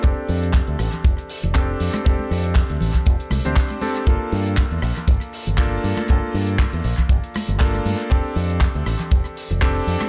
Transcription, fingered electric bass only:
X:1
M:4/4
L:1/16
Q:"Swing 16ths" 1/4=119
K:Fmix
V:1 name="Fingered electric bass" clef=bass
F,,, z F,,2 z D,, A,,, z F,,, z2 F,,,2 z F,, z | F,,, z F,,2 z D,, A,,, z F,,, z C,, D,, z4 | G,,, z G,,2 z =E,, B,,, z G,,, z2 G,,,2 z G,, z | G,,, z G,,2 z =E,, B,,, z G,,, z2 G,,,2 z G,, z |
F,,, z F,,2 z D,, A,,, z F,,, z2 F,,,2 z F,, z |]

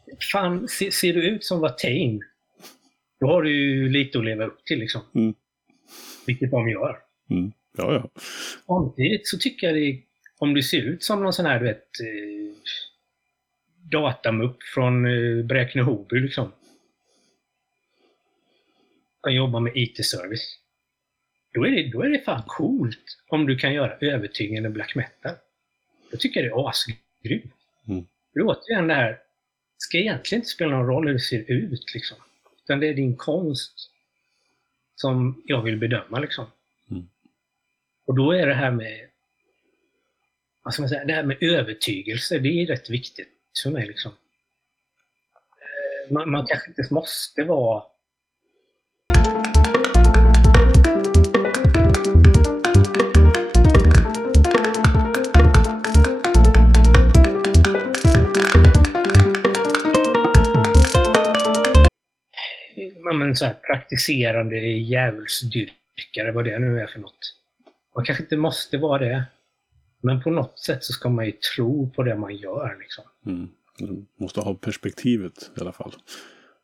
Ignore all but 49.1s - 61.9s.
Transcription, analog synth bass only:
X:1
M:4/4
L:1/16
Q:1/4=150
K:Bb
V:1 name="Analog synth bass" clef=bass
B,,, z3 D,, z3 B,,, z B,,,6 | C,, z3 =E,, z8 z E,, z | E,, z3 G,, z3 E,, z3 B,,, z B,,, E,, | B,,, z3 D,, z8 z D,, z |
B,,, z3 D,, z3 B,,, z B,,,6 | C,, z3 =E,, z8 z E,, z | E,, z3 G,, z8 z3 | B,,, z3 D,, z8 z D,, z |]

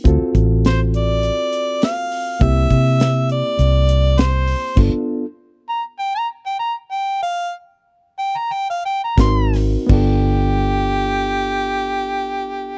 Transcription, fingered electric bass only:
X:1
M:4/4
L:1/16
Q:"Swing 16ths" 1/4=100
K:Ddor
V:1 name="Fingered electric bass" clef=bass
D,, z A,,,8 z6 | C,,2 C,6 C,,8 | G,,, z12 z3 | z12 _A,,,4 |
G,,,16 |]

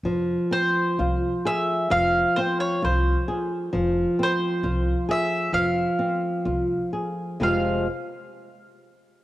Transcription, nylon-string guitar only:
X:1
M:2/4
L:1/8
Q:1/4=65
K:Fm
V:1 name="Nylon-string guitar"
F, C F A | F, C F A | F, C F A | F, C F A |
[F,,C,F,A,Gc] z3 |]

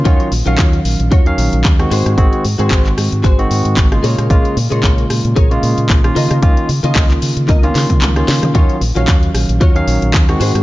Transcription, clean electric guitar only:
X:1
M:4/4
L:1/16
Q:"Swing 16ths" 1/4=113
K:Ebdor
V:1 name="Clean electric guitar"
[FGd]2 z [FGd]3 z2 [FGd] z4 z [GAc]2- | [GAc]2 z [GAc]3 z2 [GAc] z4 z [ABd]2- | [ABd]2 z [ABd]3 z2 [ABd] z4 z [FBe]2- | [FBe]2 z [FBe]3 z2 [FBe] z6 z |
[FGd]2 z [FGd]3 z2 [FGd] z4 z [GAc]2 |]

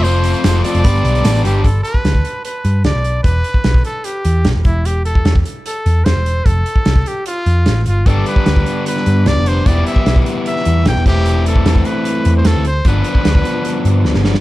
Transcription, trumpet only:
X:1
M:4/4
L:1/16
Q:1/4=150
K:Gmix
V:1 name="Trumpet"
c6 d8 G2 | A2 B6 B4 d4 | B6 A2 G6 E2 | G2 A3 z3 A4 c4 |
A6 G2 F6 F2 | A2 B6 B4 d2 c2 | d2 e3 z3 e4 g2 G2- | G2 A4 B4- B c A2 c2 |
B12 z4 |]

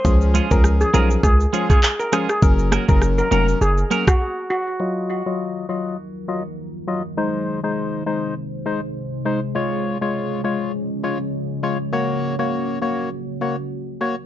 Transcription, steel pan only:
X:1
M:4/4
L:1/16
Q:"Swing 16ths" 1/4=101
K:Ebm
V:1 name="Steel pan"
z3 B z A B z A z2 A z B z A | z3 B z B B z A z2 G z2 G z | z16 | z16 |
z16 | z16 |]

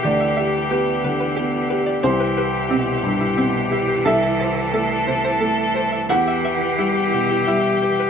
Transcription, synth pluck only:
X:1
M:3/4
L:1/16
Q:1/4=89
K:Em
V:1 name="Synth pluck"
G e e z G z B B G z B d | C B B z C z E E C z E G | A a a z A z c c A z c e | E e e z E z G G E z G B |]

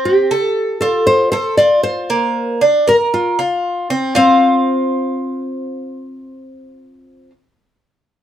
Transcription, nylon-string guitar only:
X:1
M:4/4
L:1/8
Q:1/4=117
K:F
V:1 name="Nylon-string guitar"
G3 A c c d c- | c2 z B F3 z | C8- | C8 |]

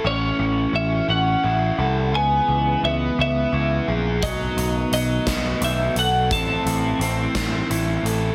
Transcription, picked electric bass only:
X:1
M:6/8
L:1/8
Q:3/8=57
K:F#dor
V:1 name="Picked electric bass" clef=bass
A,,, A,,, A,,, A,,, A,,, =C,, | C,, C,, C,, C,, C,, ^A,,, | B,,, B,,, B,,, B,,, B,,, B,,, | A,,, A,,, A,,, A,,, A,,, A,,, |]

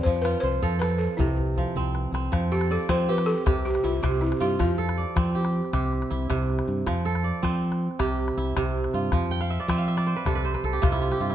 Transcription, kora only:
X:1
M:12/8
L:1/16
Q:3/8=106
K:Flyd
V:1 name="Kora"
z2 F2 c2 A2 A6 z2 F,6 C2- | C2 A2 d4 G4 G4 E6 F2- | F2 A2 d4 G4 G4 E6 z2 | z2 A2 d6 z2 G4 E6 F2- |
F2 g f e d e f e d c B A B c B A G F E F G F E |]
V:2 name="Kora" clef=bass
F,4 z2 F,4 z2 C,4 z2 C4 z2 | F,4 z2 C4 z2 C,4 z2 C,4 z2 | F,4 z2 C4 z2 C,4 z2 C,4 z2 | F,4 z2 C4 z2 C,4 z2 C,4 z2 |
F,4 z2 C4 z2 C,4 z2 C,4 z2 |]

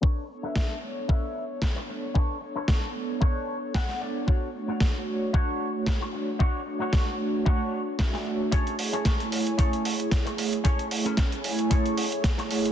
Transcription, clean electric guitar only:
X:1
M:4/4
L:1/16
Q:"Swing 16ths" 1/4=113
K:Bdor
V:1 name="Clean electric guitar"
[DABc]2 z [DABe]3 z2 [DABe]2 z6 | [DABc]2 z [DABc]3 z2 [DABc]2 z2 f2 d2 | [DFc]2 z [DFc]3 z2 [DFc]2 z6 | [DFc]2 z [DFc]3 z2 [DFc]2 z6 |
[CGAc]2 z [CGAc]3 z2 [CGAc]2 z6 | [CGAc]2 z [CGAB]3 z2 [CGAc]2 z6 |]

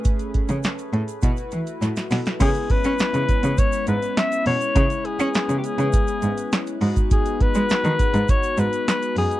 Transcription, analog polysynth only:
X:1
M:4/4
L:1/8
Q:1/4=102
K:C#m
V:1 name="Analog polysynth"
[A,CGB]4 [A,EFB]4 | [G,B,CEAB]8- | [G,B,CEAB]6- [G,B,CEAB] [G,B,DFB]- | [G,B,DFB]8 |]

